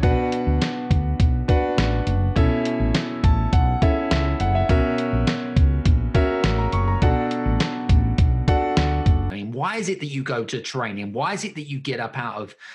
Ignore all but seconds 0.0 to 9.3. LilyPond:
<<
  \new Staff \with { instrumentName = "Grand piano" } { \time 4/4 \key b \minor \tempo 4 = 103 << { r1 | r4. a''8 fis''4 e''8 fis''16 e''16~ | e''16 r2. ais''16 cis'''16 ais''16~ | ais''16 r2. r8. | } \\ { <b, d' fis' b' fis''>4. r4 <d' fis' b' fis''>4 r8 | <b, cis' e' a' e''>4. r4 <cis' e' a' e''>4 r8 | <b, cis' fis' ais' e''>4. r4 <cis' fis' ais' e''>4 r8 | <b, d' fis' a' fis''>4. r4 <d' fis' a' fis''>4 r8 | } >> }
  \new Staff \with { instrumentName = "Fretless electric bass" } { \clef bass \time 4/4 \key b \minor b,,16 r8 d,16 r8 d,8 b,,8 r8 a,,8 fis,,8 | b,,16 r8 a,,16 r8 a,,8 b,,8 r8 cis,8 fis,,8 | b,,16 r8 ais,,16 r8 cis,8 ais,,8 r8 a,,8 fis,,8 | b,,16 r8 a,,16 r8 a,,8 b,,8 r8 d,8 fis,,8 | }
  \new DrumStaff \with { instrumentName = "Drums" } \drummode { \time 4/4 <hh bd>8 hh8 <hh sn>8 <hh bd>8 <hh bd>8 <hh bd>8 <hh sn>8 hh8 | <hh bd>8 hh8 <hh sn>8 <hh bd>8 <hh bd>8 <hh bd>8 <hh sn>8 hh8 | <hh bd>8 hh8 <hh sn>8 <hh bd>8 <hh bd>8 <hh bd>8 <hh sn>8 hh8 | <hh bd>8 hh8 <hh sn>8 <hh bd>8 <hh bd>8 <hh bd>8 <hh sn>8 <hh bd>8 | }
>>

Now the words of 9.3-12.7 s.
I mean, why is it that you go to training? Why is it that you get up out of